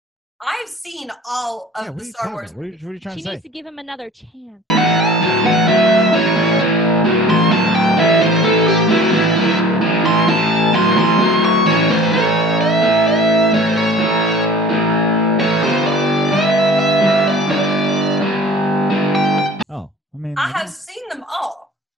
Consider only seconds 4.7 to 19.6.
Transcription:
4.75 A2 E3 F#5
5.00 A5
5.21 A2 F#3 A5
5.44 A2 E3 F#5
5.67 A2 F#3 E5
6.13 A2 E3 C#5
6.36 A2 E3
6.59 A2 E3
7.05 A2 F#3
7.28 A2 E3 C6
7.51 A2 F#3 A5
7.75 G5
7.97 A2 E3 E5
8.20 A2 E3 C5
8.43 A2 E3 A4
8.68 G4
8.89 A2 F#3 E4
9.13 A2 E3 E4
9.36 A2 F#3
9.81 A2 E3
10.04 A2 E3 C6
10.28 A2 E3 A5
10.73 A2 F#3 C6
10.96 A2 E3 C6
11.19 A2 F#3
11.45 C#6
11.66 A2 E3 C#5
11.90 A2 E3 C5
12.12 A2 E3 A3 C#5
12.61 E5
12.82 A2 E3 A3
13.08 E5
13.52 A2 E3 A3 C#5
13.69 C5
13.77 C#5
13.98 A2 E3 A3
14.69 A2 E3 A3
15.39 A2 E3 A3 C#5
15.63 G2 D3 G3 C5
15.87 D5
16.31 G2 D3 G3 E5
16.79 E5
17.01 G2 D3 G3
17.27 D5
17.49 G2 D3 G3 D5
18.19 G2 D3 G3
18.90 G2 D3 G3
19.15 G5
19.38 G5

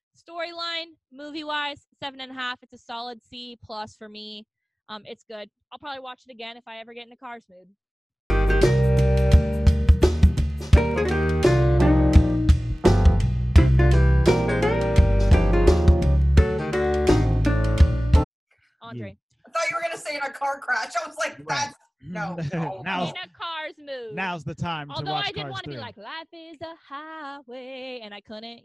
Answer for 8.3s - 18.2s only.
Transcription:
Already playing: G1 D#3
8.30 G4
8.46 D#3 G4, shaker
8.61 C2 G3, snare, hi-hat pedal, ride, shaker
8.65 A#4
8.83 shaker
8.97 ride, low conga, shaker
9.17 ride, shaker
9.31 D2, kick, ride, shaker
9.53 shaker
9.67 kick, ride, shaker
9.88 muted upright bass stroke, kick, high conga, shaker
10.01 D#2, snare, hi-hat pedal, ride, shaker
10.23 kick, high conga, shaker
10.37 D2, ride, low conga, shaker
10.58 snare, shaker
10.73 D#2 G3, kick, ride
10.77 A#4
10.95 F3 G#4
11.03 D3 F#4
11.08 D#3 G4, ride
11.29 ride
11.43 C2 D3 F4, snare, hi-hat pedal, ride
11.79 A#2 F3 D#4 G4 D5, ride
12.13 A#1, kick, ride
12.49 kick, ride
12.70 muted upright bass stroke
12.84 G1 F3 A3 B3 G4, snare, hi-hat pedal, ride
13.05 kick
13.20 B1, ride
13.55 C2 C3 E4, kick, ride
13.79 D3 F4
13.91 E3 G4, ride
14.25 A#1 E3 G3 A#3 C4 F#4 A#4, snare, hi-hat pedal, ride
14.34 G4
14.48 G#3 C5
14.62 G3 A#4, ride
14.81 ride
14.96 G1, kick, ride
15.19 snare
15.31 E3 F3 C#4 D#4 G4, kick, ride
15.53 C#3 F4
15.67 D#2 F3 C#4 D#4 G4, snare, hi-hat pedal, ride
15.88 kick
16.02 C#2, ride
16.37 D2 F#3 A4, kick, ride
16.58 D#3 G4
16.72 D3 F#4, ride
16.94 ride
17.07 A1 C3 D#3 C4 D4 D#4 F#4, snare, hi-hat pedal, ride
17.44 A2 D4, ride
17.64 ride
17.77 A#1, kick, ride
18.13 D#3 C4 D4 A4, kick, ride

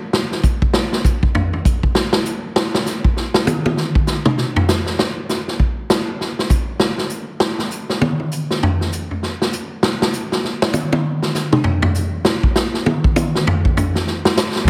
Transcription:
0.13 snare
0.32 snare
0.43 kick, hi-hat pedal
0.62 kick
0.73 snare
0.93 snare
1.04 kick, hi-hat pedal
1.23 kick
1.35 floor tom
1.53 floor tom
1.65 kick, hi-hat pedal
1.83 kick
1.95 snare
2.13 snare
2.25 hi-hat pedal
2.56 snare
2.75 snare
2.86 snare, hi-hat pedal
3.04 kick
3.17 snare
3.34 snare
3.47 hi-hat pedal, high tom
3.66 high tom
3.77 snare
3.95 kick
4.07 snare, hi-hat pedal
4.25 mid tom
4.38 snare
4.56 floor tom
4.68 snare, hi-hat pedal
4.86 snare
4.99 snare
5.29 snare, hi-hat pedal
5.48 snare
5.60 kick
5.90 snare, hi-hat pedal
6.21 snare
6.39 snare
6.49 kick, hi-hat pedal
6.80 snare
6.98 snare
7.10 hi-hat pedal
7.40 snare
7.59 snare
7.71 hi-hat pedal
7.90 snare
8.01 high tom
8.20 high tom
8.31 hi-hat pedal
8.50 snare
8.63 floor tom
8.81 snare
8.92 hi-hat pedal
9.11 floor tom
9.23 snare
9.42 snare
9.53 hi-hat pedal
9.83 snare
10.02 snare
10.13 hi-hat pedal
10.32 snare
10.44 snare
10.62 snare
10.73 hi-hat pedal, high tom
10.93 high tom
11.22 snare
11.35 snare, hi-hat pedal
11.52 mid tom
11.64 floor tom
11.82 floor tom
11.94 hi-hat pedal
12.25 snare
12.43 kick
12.55 snare, hi-hat pedal
12.74 snare
12.86 high tom
13.04 kick
13.16 hi-hat pedal, high tom
13.35 snare
13.47 floor tom
13.65 kick
13.77 floor tom, hi-hat pedal
13.95 snare
14.07 snare
14.25 snare
14.37 snare, hi-hat pedal
14.56 snare

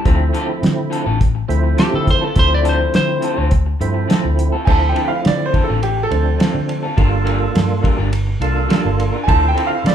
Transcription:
0.04 D2 D3 F3 A3 C4 E4 F4 A4, kick, closed hi-hat
0.20 muted clean electric guitar stroke
0.33 D3 C4 F4 A4, closed hi-hat
0.48 muted clean electric guitar stroke
0.63 D3, snare, closed hi-hat
0.90 D3 C4 F4 A4, closed hi-hat
1.06 A1 D3 C4 F4 A4
1.19 muted clean electric guitar stroke, kick, closed hi-hat
1.35 muted clean electric guitar stroke
1.48 D2 F3 A3 C4 E4, muted clean electric guitar stroke, closed hi-hat
1.63 muted clean electric guitar stroke
1.77 D3 C4 F4 G4 A4, snare, closed hi-hat
1.93 D3 A4, muted clean electric guitar stroke
2.06 muted clean electric guitar stroke, kick, closed hi-hat
2.10 C5
2.21 C4 F4 A4
2.36 D2 F3 A3 C4 E4 C5, kick, closed hi-hat
2.50 D5, muted clean electric guitar stroke
2.63 D3 C4 F4 A4, closed hi-hat
2.69 C5
2.78 muted clean electric guitar stroke
2.94 D3 C5, snare, closed hi-hat
3.21 D3 C4 F4 A4, closed hi-hat
3.37 D2 D3 C4 F4 A4
3.51 muted clean electric guitar stroke, kick, closed hi-hat
3.66 muted clean electric guitar stroke
3.80 G2 F3 A3 C4 E4, muted clean electric guitar stroke, closed hi-hat
3.94 muted clean electric guitar stroke
4.08 D3 C4 F4 A4, snare, closed hi-hat
4.23 D2, muted clean electric guitar stroke
4.37 muted clean electric guitar stroke, closed hi-hat
4.52 C4 F4 A4
4.65 D2 D3 F3 A3 C4 E4 F4 A4 G#5, kick, crash
4.70 A5
4.81 muted clean electric guitar stroke
4.89 G5
4.94 D3 C4 F4 A4, ride
5.08 F5, muted clean electric guitar stroke
5.25 D3 D5, snare, ride
5.46 C5
5.52 D3 C4 F4 A4, kick, ride
5.64 A4
5.68 A1 D3 C4 F4 A4
5.82 G4, muted clean electric guitar stroke, ride
5.97 muted clean electric guitar stroke
6.03 A4
6.10 D2 F3 A3 C4 D4, muted clean electric guitar stroke, ride
6.25 muted clean electric guitar stroke
6.39 D3 C4 F4 A4, snare, ride
6.54 D3, muted clean electric guitar stroke
6.68 muted clean electric guitar stroke, ride
6.83 C4 F4 A4
6.96 G1 G3 A#3 D4 F4 A4 A#4, kick, ride
7.12 muted clean electric guitar stroke
7.24 G3 D4 F4 A#4, ride
7.41 muted clean electric guitar stroke
7.55 G2, snare, ride
7.82 G3 D4 F4 A#4, kick, ride
7.98 G1 G3 D4 F4 A#4
8.12 muted clean electric guitar stroke, ride
8.27 muted clean electric guitar stroke
8.40 C2 A#3 D4 F4 A4, muted clean electric guitar stroke, ride
8.56 muted clean electric guitar stroke
8.69 G3 D4 F4 A#4, snare, ride
8.84 G1, muted clean electric guitar stroke
8.98 muted clean electric guitar stroke, ride
9.13 D4 F4 A#4
9.24 D3 C4 F4 G#5
9.28 D2 C4 E4 F4 A4 A5, kick, ride
9.42 muted clean electric guitar stroke
9.48 G5
9.55 D3 C4 F4 A4, ride
9.67 F5, muted clean electric guitar stroke
9.84 D3 D5, snare, ride

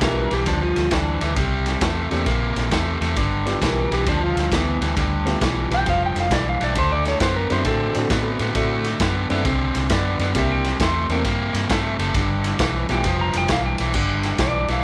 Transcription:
0.00 B1 G2 E3 A3 B3 D4 F4 G4 A#4, kick, snare, ride
0.31 B1 G2 E3 G4, snare, ride
0.46 D2 G2 F3 D4, kick, snare, ride
0.63 F4
0.76 D2, snare, ride
0.91 D2 G2 E3 D4, kick, snare, ride
1.21 D2 G2 E3, snare, ride
1.36 C2 C3 G3, kick, snare, ride
1.66 snare, ride
1.81 E2 C3 A3, kick, snare, ride
2.10 E2 C3 A3 A#3 C4 D4 E4 G4, snare, ride
2.26 A#1 C3 A#3, kick, snare, ride
2.56 A#1, snare, ride
2.71 E2 C3 A3, kick, snare, ride
3.01 E2 C3 A3, snare, ride
3.16 G1 G2 D3, kick, snare, ride
3.46 G3 B3 D4 F4 G4, snare, ride
3.61 B1 G2 E3 A#4, kick, snare, ride
3.91 B1 G2 E3 G4, snare, ride
4.06 D2 G2 F3 D4, kick, snare, ride
4.24 F4
4.36 D2, snare, ride
4.52 D2 G2 E3 B3, kick, snare, ride
4.81 D2 G2 E3, snare, ride
4.96 D2 G2 D3, kick, snare, ride
5.25 A3 B3 D4 F4 G4, snare, ride
5.41 B1 G2 E3, kick, snare, ride
5.70 B1 G2 E3, snare, ride
5.74 G5
5.86 F1 G2 F3 F5, kick, snare, ride
6.06 G5
6.16 F1, snare, ride
6.20 F5
6.30 B1 G2 E3 D5, kick, snare, ride
6.49 F5
6.60 B1 G2 E3 D5, snare, ride
6.75 D2 D3 A3 C5, kick, snare, ride
6.92 D5
7.05 C#5, snare, ride
7.20 F#2 D3 B3 C5, kick, snare, ride
7.36 A#4
7.49 F#2 D3 A3 B3 C4 D4 E4 F#4 C5, snare, ride
7.65 A2 D3 C4 A4, kick, snare, ride
7.94 A2 A3 C4 D4 E4 F#4, snare, ride
8.10 A2 D3 B3, kick, snare, ride
8.39 A2 D3 B3, snare, ride
8.54 A2 D3 A3 C4 D4 E4 F#4, kick, snare, ride
8.84 snare, ride
9.00 F#2 D3 B3, kick, snare, ride
9.29 F#2 D3 A3 B3 C4 D4 E4 A4, snare, ride
9.45 C2 D3 C4, kick, snare, ride
9.75 C2, snare, ride
9.90 F#2 D3 B3 D5, kick, snare, ride
10.19 F#2 D3 B3, snare, ride
10.34 C2 C3 G3 A#3 C4 D4 E4 G4, kick, snare, ride
10.39 E5
10.52 G5
10.64 snare, ride
10.80 E2 C3 A3 C6, kick, snare, ride
11.09 E2 C3 A3 A#3 C4 D4 E4 A#4 G5, snare, ride
11.24 G2 C3 A#3, kick, snare, ride
11.54 G2, snare, ride
11.69 G2 C3 A3 E5, kick, snare, ride
11.98 F#1 C3 A3, snare, ride
12.14 G1 G2 D3, kick, snare, ride
12.44 snare, ride
12.59 B1 G2 E3, kick, snare, ride
12.88 B1 G2 E3 A3 B3 D4 F4 G4 G5, snare, ride
13.04 F1 G2 F3, kick, snare, ride
13.21 A#5
13.33 F1, snare, ride
13.37 G5
13.48 B1 G2 E3 F5, kick, snare, ride
13.66 G5
13.78 B1 G2 E3, snare, ride
13.94 G1 G2 D3, kick, crash
14.23 snare, ride
14.38 B1 G2 E3 D5, kick, snare, ride
14.68 B1 G2 E3, snare, ride
14.72 F5

